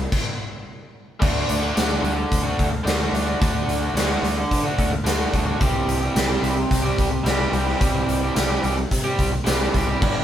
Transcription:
0.12 kick, crash
1.20 D2 D3 A3 D4 F#4, kick, crash
1.49 D2, closed hi-hat
1.60 A3 D4 F#4
1.74 D2 D3 A3 D4 F#4, snare, closed hi-hat, tambourine
1.87 A3 D4 F#4
2.01 D2 D3 A3 D4 F#4, closed hi-hat
2.16 muted overdriven electric guitar stroke
2.32 D2, kick, closed hi-hat
2.43 A3 D4 F#4
2.59 D2, kick, closed hi-hat
2.71 muted overdriven electric guitar stroke
2.84 D2 D3 A3 D4 F#4, snare, closed hi-hat, tambourine
3.11 D2 D3 A3 D4 F#4, closed hi-hat
3.26 A3 D4 F#4
3.40 D2 D3 A3 D4 F#4, kick, closed hi-hat
3.67 D2, closed hi-hat
3.80 A3 D4 F#4
3.94 D2 D3 A3 D4 F#4, snare, closed hi-hat, tambourine
4.09 A3 D4 F#4
4.22 D2 D3 A3 D4 F#4, closed hi-hat
4.37 muted overdriven electric guitar stroke
4.51 D3, kick, closed hi-hat
4.64 A3 D4 F#4
4.78 D2, kick, closed hi-hat
4.92 muted overdriven electric guitar stroke
5.04 D2 D3 A3 D4 F#4, snare, closed hi-hat, tambourine
5.32 D2 D3 A3 D4 F#4, kick, closed hi-hat
5.45 A3 D4 F#4
5.59 C2 C3 E3 G3 C4 G4, kick, closed hi-hat
5.87 C2, closed hi-hat
6.01 G3 C4 G4
6.14 C2 C3 E3 G3 C4 G4, snare, closed hi-hat, tambourine
6.28 G3 C4 G4
6.42 C2 E3 G3 C4 G4, closed hi-hat
6.56 muted overdriven electric guitar stroke
6.71 C2, kick, closed hi-hat
6.82 G3 C4 G4
6.98 C2, kick, closed hi-hat
7.10 muted overdriven electric guitar stroke
7.24 C2 C3 E3 G3 C4 G4, snare, closed hi-hat, tambourine
7.52 C2 E3 G3 C4 G4, closed hi-hat
7.66 G3 C4 G4, snare
7.80 C2 C3 E3 G3 C4 G4, kick, closed hi-hat
8.09 C2, closed hi-hat
8.22 G3 C4 G4
8.34 C2 C3 E3 G3 C4 G4, snare, closed hi-hat, tambourine
8.48 G3 C4 G4
8.62 C2 E3 G3 C4 G4, closed hi-hat
8.77 muted overdriven electric guitar stroke
8.91 C3, kick, closed hi-hat
9.04 G3 C4 G4
9.19 C2, kick, closed hi-hat
9.32 muted overdriven electric guitar stroke
9.44 C2 C3 E3 G3 C4 G4, snare, closed hi-hat, tambourine
9.73 C2 E3 G3 C4 G4, kick, closed hi-hat
9.88 G3 C4 G4
10.01 G1 G2 D3 G3 B3 D4 G4, kick, crash

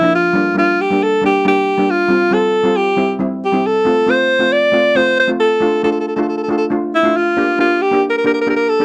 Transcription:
Already playing: E4
0.01 F3 A#3 D4
0.15 F4
0.33 G3 A#3 D4
0.55 G3 A#3 D4 F4
0.81 G4
0.90 G3 A#3 D4
1.03 A4
1.21 G3 A#3 D4
1.26 G4
1.45 G3 A#3 D4 G4
1.78 G3 A#3 D4
1.91 F4
2.08 G3 C4 F4
2.31 G3 C4 F4 A4
2.63 G3 C4 F4
2.76 G4
2.96 G3 C4 E4
3.19 G3 C4 E4
3.45 G4
3.52 G3 C4 E4
3.67 A4
3.85 A3 C4 F4
4.06 A3 C4 F4 C5
4.39 A3 C4 F4
4.53 D5
4.72 A3 C4 F4
4.95 A3 C4 F4 C5
5.20 C5
5.27 A3 C4 F4
5.40 A4
5.60 A3 D4 F4
5.83 A3 D4 F4 A4
5.92 A4
6.00 A4
6.08 A4
6.16 A3 D4 F4 A4
6.22 A4
6.29 A4
6.37 A4
6.43 A4
6.48 A3 D4 F4 A4
6.57 A4
6.70 A3 D4 F4
6.95 E4
7.03 A3 D4 F4
7.17 F4
7.37 A#3 D4 G4
7.59 A#3 D4 F4 G4
7.82 G4
7.91 A#3 D4 G4
8.10 A#4
8.18 A#4
8.24 A#3 D4 G4 A#4
8.34 A#4
8.41 A#4
8.47 A#3 D4 G4 A#4
8.56 A#4
8.69 A4
8.80 A#3 D4 G4

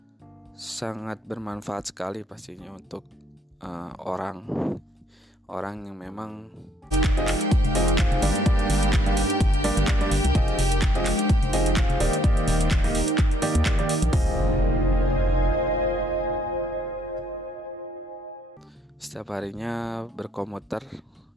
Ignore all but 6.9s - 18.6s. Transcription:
Already playing: F1 G#3 D#4 G4 A#4 D5 F5 G5
6.94 C5, closed hi-hat
7.04 kick, clap, closed hi-hat
7.17 F3 C4 F4 G#4 D#5, closed hi-hat
7.28 clap, open hi-hat
7.41 closed hi-hat
7.51 kick, closed hi-hat
7.64 F1, closed hi-hat
7.75 F3 C4 F4 G#4 D#5, open hi-hat
7.88 closed hi-hat
7.99 C4 F4 G#4 F5, kick, clap, closed hi-hat
8.12 F1, closed hi-hat
8.22 G1 G2 A#3 D4 G4 D5, open hi-hat
8.32 G4, closed hi-hat
8.37 G5
8.45 G2 A#3 D4 G4 A#4 D5, kick, closed hi-hat
8.59 closed hi-hat
8.70 G1, open hi-hat
8.83 closed hi-hat
8.93 kick, clap, closed hi-hat
9.06 G2 A#3 D4 G4 F5, closed hi-hat
9.17 open hi-hat
9.30 closed hi-hat
9.40 G1, kick, closed hi-hat
9.54 closed hi-hat
9.64 G2 A#3 D4 G4 D5, open hi-hat
9.77 G1, closed hi-hat
9.88 G2 A#3 D4 G4 D5, kick, clap, closed hi-hat
10.01 G2 A#3 D4 G4 D5, closed hi-hat
10.11 G1, open hi-hat
10.24 C2, closed hi-hat
10.35 F3 C4 D#4 F4 G#4 D#5, kick, closed hi-hat
10.46 G#3, closed hi-hat
10.52 C5
10.59 F1, open hi-hat
10.72 closed hi-hat
10.79 F5, kick, clap, closed hi-hat
10.95 F3 C4 F4 G#4 D#5, closed hi-hat
11.06 clap, open hi-hat
11.19 closed hi-hat
11.29 kick, closed hi-hat
11.42 F1, closed hi-hat
11.53 F3 C4 F4 G#4 D#5, open hi-hat
11.66 closed hi-hat
11.77 C4 F4 G#4 F5, kick, clap, closed hi-hat
11.90 F1, closed hi-hat
12.00 D#1 D#3 A#3 D#4 G4 D5, open hi-hat
12.13 closed hi-hat
12.24 D#3 A#3 D#4 G4 A#4 D5, kick, closed hi-hat
12.37 D5, closed hi-hat
12.47 D#1, open hi-hat
12.61 G5, closed hi-hat
12.71 kick, clap, closed hi-hat
12.84 D#3 A#3 D#4 G4 D#5, open hi-hat
12.95 open hi-hat
13.08 closed hi-hat
13.18 kick, clap, closed hi-hat
13.31 closed hi-hat
13.42 D#3 A#3 D#4 G4 D5, open hi-hat
13.55 D#2, closed hi-hat
13.66 D#3 A#3 D#4 G4 D5, kick, clap, closed hi-hat
13.79 D#3 A#3 D#4 G4 D5, closed hi-hat
13.89 open hi-hat
14.02 A#1, closed hi-hat
14.13 F1 C4 F4 G#4 D#5, kick, floor tom, open hi-hat, impact
14.21 C5
14.28 D#5
14.35 G#5

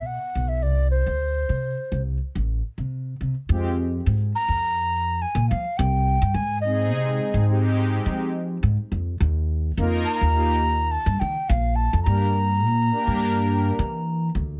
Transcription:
Already playing: B2
0.06 F#5
0.35 B1
0.48 E5
0.62 C2 D5
0.91 C5
1.06 D2
1.49 C3
1.92 C2
2.35 A1
2.78 C3
3.21 C3
3.48 F2 G#3 C4 F4 G4
4.06 G#2
4.35 A#5
4.48 F2
5.22 G#5
5.35 A#2
5.49 F3 F5
5.77 C2 G5
6.22 G2
6.34 G#2 G#5
6.61 G#3 C4 D#4 G#4 D#5
6.92 C3
7.34 G#2
7.49 G#3 C4 D#4 G4
8.06 F3
8.63 G#2
8.92 F2
9.20 D#2
9.77 F2 A#3 D#4 F4 A#4
10.05 A#5
10.21 D#2
10.34 A#3 D#4 F4 G4
10.91 A5
11.06 G2
11.20 D#3 G5
11.49 A#1 F5
11.76 A5
11.93 F2
12.03 G2 A#3 D4 G4 A#4 A#5
12.64 A#2
12.91 A#3 D4 G4 A#4
13.07 G2
13.79 E3
14.35 D2

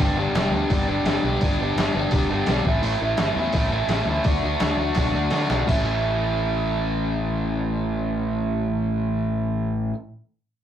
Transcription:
Already playing: G2 D3
0.00 G1 G3 B3 D4 G4
0.15 G1 G2 D3 G3 B3 D4
0.19 G4
0.33 E1 G2 D3 G3 B3, snare, open hi-hat
0.37 D4 G4
0.50 D2 G2 D3 G3
0.54 B3 D4 G4
0.69 G1 G2 D3 G3 B3 D4 G4, kick, open hi-hat
0.87 G1 G2 D3 G3 B3 D4
0.91 G4
1.04 G1 G2 D3 G3 D4, snare, open hi-hat
1.08 B3 G4
1.22 B1 G2 D3 G3 B3 D4 G4
1.41 G1 G2 D3 G3 B3, kick, open hi-hat
1.46 D4 G4
1.59 G1 G2 D3 G3 B3 D4 G4
1.76 G1 G2 D3 G3 B3, snare, open hi-hat
1.80 D4 G4
1.94 G1 G2 D3 G3 B3 D4 G4
2.11 E1 G2 D3 G3 B3 D4 G4, kick, open hi-hat
2.29 G1 G2 D3 G3 B3 D4
2.33 G4
2.46 B1 G2 D3 G3 B3 D4, snare, open hi-hat
2.51 G4
2.65 A1 A2 E3 A3 C#4 E4, kick
2.82 A1 A2 E3 A3 C#4 E4, open hi-hat
3.00 A1 A2 E3 A3 C#4 E4
3.17 G1 A2 E3 A3 C#4 E4, snare, open hi-hat
3.35 E2 A2 E3 A3 C#4 E4
3.53 A1 A2 E3 A3 C#4 E4, kick, open hi-hat
3.69 A1 A2 E3 A3 C#4 E4
3.88 A1 A2 E3 A3, snare, open hi-hat
3.92 C#4 E4
4.05 D2 A2 E3 A3
4.10 C#4 E4
4.24 D2 D3 A3 D4 F#4, kick, open hi-hat
4.43 D2 D3 A3 D4 F#4
4.60 D2 D3 A3 D4 F#4, snare, open hi-hat
4.77 D2 D3 A3 D4 F#4
4.95 B1 D3 A3 D4 F#4, kick, snare, open hi-hat
5.13 D2 D3 A3 D4 F#4
5.30 D3 A3 D4 F#4, snare, open hi-hat
5.47 B1 D3 A3 D4 F#4, snare
5.65 A1 A2 E3 A3 C#4 E4, kick, crash

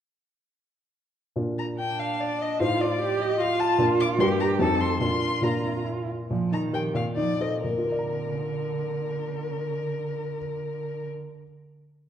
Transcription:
1.36 A#2 D4 F4 A#4
1.59 A#5
1.79 D4 G5
1.99 F5
2.20 D5
2.41 D#5
2.60 A2 D#4 F4 C5 F5
2.80 D5
3.02 G4
3.21 D#5
3.40 F4 F5
3.60 A5
3.78 A#2 D4 F4 A#4
4.00 D6
4.18 G2 D4 G4 A#4 C6
4.40 A#5
4.59 F2 D#4 F#4 A4 C5 A5
4.80 C6
5.00 A#2 D4 F4 A#4 C6
5.41 A#2 D4 F4 A#4 A#5
6.30 A#2 F3
6.52 D#3 D#4 A#5
6.73 G4 A#4 G5
6.94 A#2 F5
7.16 F3 D#4 D5
7.41 A4 C5 D#5
7.63 A#2 D3 A#4
7.70 A#3
7.78 F4
7.85 A#4
7.92 D5
7.99 A#5

